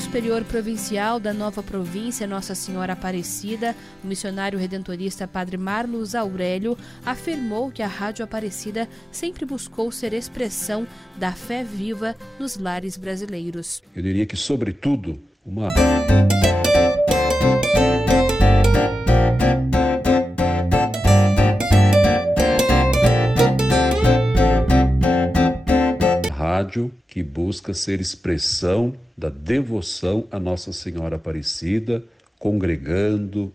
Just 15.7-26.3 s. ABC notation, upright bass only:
X:1
M:4/4
L:1/8
Q:"Swing" 1/4=181
K:Dm
V:1 name="Upright bass" clef=bass
D,,2 G,,2 F,,2 E,, z | D,,2 C,, z A,,,2 F,,,2 | G,,,2 A,,,2 B,,,2 C,,2 | D,,2 F,,2 F,,2 A,,2 |
G,,2 ^G,, z =G,,2 F,,2 | D,, z C,,2 B,,,2 C,,2 | D,,2 B,,,2 A,,,2 C,,2 | F,,2 E,, z D,,2 F,,2 |]